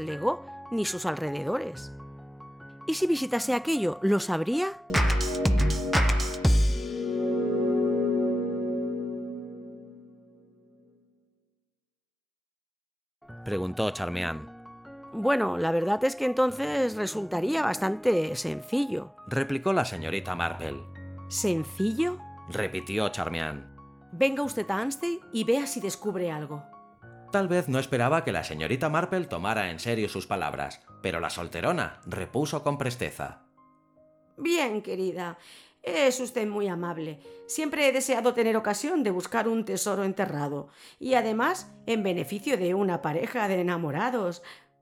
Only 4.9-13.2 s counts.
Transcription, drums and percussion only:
4.96 kick medium
4.96 clap loud
4.96 closed hi-hat medium
5.10 finger snap medium
5.10 clap soft
5.10 closed hi-hat medium
5.21 open hi-hat medium
5.35 closed hi-hat soft
5.45 finger snap medium
5.45 kick loud
5.45 closed hi-hat medium
5.45 high conga medium
5.59 clap soft
5.59 closed hi-hat soft
5.59 low conga medium
5.70 open hi-hat medium
5.95 kick medium
5.95 clap loud
5.95 closed hi-hat medium
6.09 finger snap medium
6.09 closed hi-hat medium
6.20 open hi-hat medium
6.34 closed hi-hat soft
6.45 kick loud
6.45 crash medium

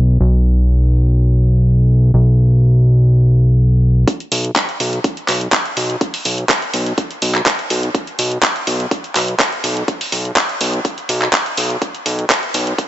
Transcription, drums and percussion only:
4.08 kick loud
4.08 closed hi-hat medium
4.20 closed hi-hat soft
4.32 open hi-hat loud
4.45 closed hi-hat soft
4.56 kick loud
4.56 clap loud
4.56 closed hi-hat medium
4.69 closed hi-hat soft
4.80 open hi-hat loud
4.93 closed hi-hat soft
5.04 kick loud
5.04 closed hi-hat medium
5.17 closed hi-hat soft
5.28 clap soft
5.28 open hi-hat loud
5.41 closed hi-hat soft
5.52 kick loud
5.52 clap loud
5.52 closed hi-hat medium
5.65 closed hi-hat soft
5.77 open hi-hat loud
5.90 closed hi-hat soft
6.01 kick loud
6.01 closed hi-hat medium
6.14 open hi-hat medium
6.25 open hi-hat loud
6.38 closed hi-hat soft
6.49 kick loud
6.49 clap loud
6.49 closed hi-hat medium
6.62 closed hi-hat soft
6.74 open hi-hat loud
6.86 closed hi-hat soft
6.98 kick loud
6.98 closed hi-hat medium
7.11 closed hi-hat soft
7.22 open hi-hat loud
7.35 clap soft
7.35 closed hi-hat soft
7.46 kick loud
7.46 clap loud
7.46 closed hi-hat medium
7.59 closed hi-hat soft
7.70 open hi-hat loud
7.83 closed hi-hat soft
7.95 kick loud
7.95 closed hi-hat medium
8.07 closed hi-hat soft
8.19 open hi-hat loud
8.32 closed hi-hat soft
8.43 kick loud
8.43 clap loud
8.43 closed hi-hat medium
8.56 closed hi-hat soft
8.67 open hi-hat loud
8.80 closed hi-hat soft
8.91 kick loud
8.91 closed hi-hat medium
9.04 closed hi-hat soft
9.15 clap soft
9.15 open hi-hat loud
9.28 closed hi-hat soft
9.40 kick loud
9.40 clap loud
9.40 closed hi-hat medium
9.53 closed hi-hat soft
9.64 open hi-hat loud
9.77 closed hi-hat soft
9.88 kick loud
9.88 closed hi-hat medium
10.01 open hi-hat medium
10.12 open hi-hat loud
10.25 closed hi-hat soft
10.36 kick loud
10.36 clap loud
10.36 closed hi-hat medium
10.49 closed hi-hat soft
10.61 open hi-hat loud
10.74 closed hi-hat soft
10.85 kick loud
10.85 closed hi-hat medium
10.98 closed hi-hat soft
11.09 open hi-hat loud
11.22 clap soft
11.22 closed hi-hat soft
11.33 kick loud
11.33 clap loud
11.33 closed hi-hat medium
11.46 closed hi-hat soft
11.57 open hi-hat loud
11.70 closed hi-hat soft
11.82 kick loud
11.82 closed hi-hat medium
11.95 closed hi-hat soft
12.06 open hi-hat loud
12.19 closed hi-hat soft
12.30 kick loud
12.30 clap loud
12.30 closed hi-hat medium
12.43 closed hi-hat soft
12.54 open hi-hat loud
12.67 closed hi-hat soft
12.78 kick loud
12.78 closed hi-hat medium

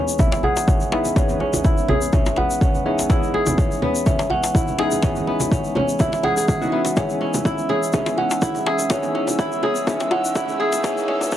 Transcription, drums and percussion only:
0.08 shaker medium
0.19 kick loud
0.19 high conga loud
0.19 shaker medium
0.32 muted conga medium
0.32 djembe slap loud
0.32 shaker soft
0.43 high conga medium
0.43 djembe bass medium
0.57 djembe slap medium
0.57 shaker medium
0.68 kick loud
0.68 muted conga soft
0.68 shaker medium
0.80 high conga medium
0.80 shaker soft
0.92 djembe slap loud
1.05 muted conga soft
1.05 shaker medium
1.16 kick loud
1.16 djembe slap loud
1.16 djembe tone medium
1.16 shaker medium
1.29 low conga medium
1.29 shaker soft
1.40 djembe tone medium
1.53 muted conga soft
1.53 high conga medium
1.53 djembe tone medium
1.53 shaker medium
1.64 kick loud
1.64 shaker medium
1.78 shaker soft
1.88 high conga loud
1.88 djembe bass medium
2.02 shaker medium
2.13 kick loud
2.13 djembe tone medium
2.13 high conga loud
2.13 shaker medium
2.26 muted conga medium
2.26 djembe slap loud
2.26 shaker soft
2.36 djembe slap medium
2.36 high conga medium
2.36 djembe tone medium
2.36 djembe bass medium
2.50 shaker medium
2.61 kick loud
2.61 shaker medium
2.75 high conga medium
2.75 shaker soft
2.99 muted conga soft
2.99 djembe slap medium
2.99 shaker medium
3.10 kick loud
3.10 djembe slap loud
3.10 djembe tone medium
3.10 shaker medium
3.23 shaker soft
3.34 djembe tone medium
3.46 muted conga soft
3.46 djembe tone medium
3.46 high conga medium
3.46 shaker medium
3.58 kick loud
3.58 shaker medium
3.71 shaker soft
3.82 muted conga soft
3.82 high conga loud
3.95 shaker medium
4.06 kick loud
4.06 high conga loud
4.06 shaker medium
4.19 djembe slap loud
4.19 muted conga medium
4.19 shaker soft
4.30 high conga medium
4.30 djembe bass medium
4.44 djembe slap loud
4.44 shaker medium
4.55 kick loud
4.55 muted conga soft
4.55 shaker medium
4.68 high conga medium
4.68 shaker soft
4.79 djembe slap loud
4.91 muted conga medium
4.91 shaker medium
5.02 kick loud
5.02 djembe slap loud
5.02 djembe tone medium
5.02 shaker medium
5.16 low conga medium
5.16 shaker soft
5.27 djembe tone medium
5.40 muted conga soft
5.40 high conga medium
5.40 djembe tone medium
5.40 shaker medium
5.52 kick loud
5.52 shaker medium
5.64 shaker soft
5.75 high conga loud
5.75 djembe bass medium
5.89 shaker medium
5.99 kick loud
5.99 djembe tone medium
5.99 high conga loud
5.99 shaker medium
6.12 muted conga soft
6.12 djembe slap medium
6.12 shaker soft
6.23 djembe slap medium
6.23 high conga medium
6.23 djembe tone medium
6.23 djembe bass medium
6.37 shaker medium
6.48 kick loud
6.48 muted conga soft
6.48 shaker medium
6.62 high conga medium
6.62 shaker soft
6.85 djembe slap medium
6.85 muted conga soft
6.85 shaker medium
6.96 kick loud
6.96 mid tom soft
6.96 djembe slap loud
6.96 djembe tone medium
6.96 shaker medium
7.09 shaker soft
7.21 djembe tone medium
7.34 muted conga soft
7.34 high conga medium
7.34 djembe tone medium
7.34 shaker medium
7.45 kick loud
7.45 mid tom soft
7.45 shaker medium
7.58 shaker soft
7.69 muted conga soft
7.69 high conga medium
7.83 shaker medium
7.93 kick loud
7.93 mid tom medium
7.93 high conga loud
7.93 shaker medium
8.06 djembe slap loud
8.06 muted conga soft
8.06 shaker soft
8.17 high conga medium
8.17 djembe bass medium
8.31 djembe slap loud
8.31 shaker medium
8.42 kick loud
8.42 mid tom medium
8.42 muted conga soft
8.42 shaker medium
8.55 high conga medium
8.55 shaker soft
8.66 djembe slap loud
8.79 muted conga medium
8.79 shaker medium
8.90 kick loud
8.90 mid tom medium
8.90 djembe slap loud
8.90 djembe tone medium
8.90 shaker medium
9.03 low conga medium
9.03 shaker soft
9.15 djembe tone medium
9.27 muted conga soft
9.27 high conga medium
9.27 djembe tone medium
9.27 shaker medium
9.39 kick loud
9.39 mid tom medium
9.39 shaker medium
9.52 shaker soft
9.63 high conga loud
9.63 djembe bass medium
9.75 shaker medium
9.87 kick loud
9.87 mid tom medium
9.87 high conga loud
9.87 djembe tone medium
9.87 shaker medium
10.00 muted conga soft
10.00 djembe slap medium
10.00 shaker soft
10.11 djembe slap medium
10.11 djembe tone medium
10.11 high conga medium
10.11 djembe bass loud
10.25 shaker medium
10.35 kick loud
10.35 mid tom medium
10.35 muted conga soft
10.35 shaker medium
10.48 high conga medium
10.48 shaker soft
10.72 muted conga medium
10.72 djembe slap medium
10.72 shaker medium
10.84 kick loud
10.84 mid tom medium
10.84 djembe slap medium
10.84 djembe tone medium
10.84 shaker medium
10.97 shaker soft
11.08 mid tom medium
11.08 djembe tone medium
11.21 muted conga soft
11.21 high conga medium
11.21 djembe tone medium
11.21 shaker medium
11.32 kick loud
11.32 mid tom medium
11.32 shaker medium

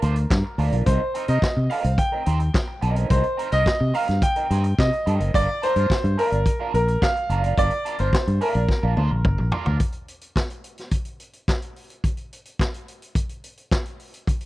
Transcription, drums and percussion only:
0.02 closed hi-hat medium
0.16 closed hi-hat soft
0.30 kick loud
0.30 snare loud
0.30 clap medium
0.59 open hi-hat medium
0.72 closed hi-hat soft
0.86 kick loud
0.86 closed hi-hat medium
1.15 closed hi-hat medium
1.28 closed hi-hat soft
1.42 kick loud
1.42 snare loud
1.42 clap medium
1.71 open hi-hat medium
1.84 closed hi-hat medium
1.98 kick loud
1.98 closed hi-hat medium
2.26 closed hi-hat medium
2.40 closed hi-hat soft
2.54 kick loud
2.54 snare loud
2.54 clap medium
2.82 closed hi-hat medium
2.96 closed hi-hat medium
3.10 kick loud
3.10 closed hi-hat medium
3.24 closed hi-hat soft
3.39 closed hi-hat medium
3.52 closed hi-hat medium
3.66 kick loud
3.66 snare loud
3.66 clap medium
3.94 open hi-hat medium
4.08 snare soft
4.08 closed hi-hat medium
4.22 kick loud
4.22 closed hi-hat medium
4.36 closed hi-hat soft
4.51 closed hi-hat medium
4.64 closed hi-hat soft
4.79 kick loud
4.79 snare loud
4.79 clap medium
4.93 closed hi-hat soft
5.07 closed hi-hat medium
5.20 closed hi-hat soft
5.34 kick loud
5.34 closed hi-hat medium
5.63 closed hi-hat medium
5.76 closed hi-hat soft
5.90 kick loud
5.90 snare loud
5.90 clap medium
6.04 closed hi-hat soft
6.19 open hi-hat medium
6.32 closed hi-hat soft
6.46 kick medium
6.46 closed hi-hat medium
6.74 closed hi-hat medium
6.88 closed hi-hat soft
7.02 kick loud
7.02 snare loud
7.02 clap medium
7.16 closed hi-hat soft
7.30 closed hi-hat soft
7.44 closed hi-hat medium
7.58 kick loud
7.58 closed hi-hat medium
7.71 closed hi-hat soft
7.86 closed hi-hat medium
7.99 closed hi-hat soft
8.13 kick loud
8.13 snare loud
8.13 clap medium
8.27 closed hi-hat soft
8.41 open hi-hat medium
8.55 closed hi-hat soft
8.69 kick medium
8.69 snare medium
8.97 high tom medium
9.25 kick loud
9.25 mid tom medium
9.38 mid tom medium
9.52 floor tom loud
9.66 floor tom loud
9.80 kick loud
9.80 closed hi-hat medium
9.92 closed hi-hat soft
10.08 closed hi-hat medium
10.21 closed hi-hat soft
10.36 kick medium
10.36 snare loud
10.36 clap medium
10.50 closed hi-hat soft
10.64 closed hi-hat medium
10.78 snare soft
10.78 closed hi-hat soft
10.91 kick loud
10.91 closed hi-hat medium
11.05 closed hi-hat soft
11.20 closed hi-hat medium
11.33 closed hi-hat soft
11.48 kick loud
11.48 snare loud
11.48 clap medium
11.62 closed hi-hat soft
11.76 open hi-hat soft
11.90 closed hi-hat soft
12.04 kick loud
12.04 closed hi-hat medium
12.17 closed hi-hat soft
12.33 closed hi-hat medium
12.45 closed hi-hat soft
12.59 kick medium
12.59 snare loud
12.59 clap medium
12.74 closed hi-hat soft
12.88 closed hi-hat medium
13.02 closed hi-hat medium
13.15 kick loud
13.15 closed hi-hat medium
13.29 closed hi-hat soft
13.44 closed hi-hat medium
13.57 closed hi-hat soft
13.71 kick loud
13.71 snare loud
13.71 clap medium
13.85 closed hi-hat soft
14.00 open hi-hat soft
14.14 closed hi-hat medium
14.27 kick loud
14.27 closed hi-hat medium
14.41 closed hi-hat soft

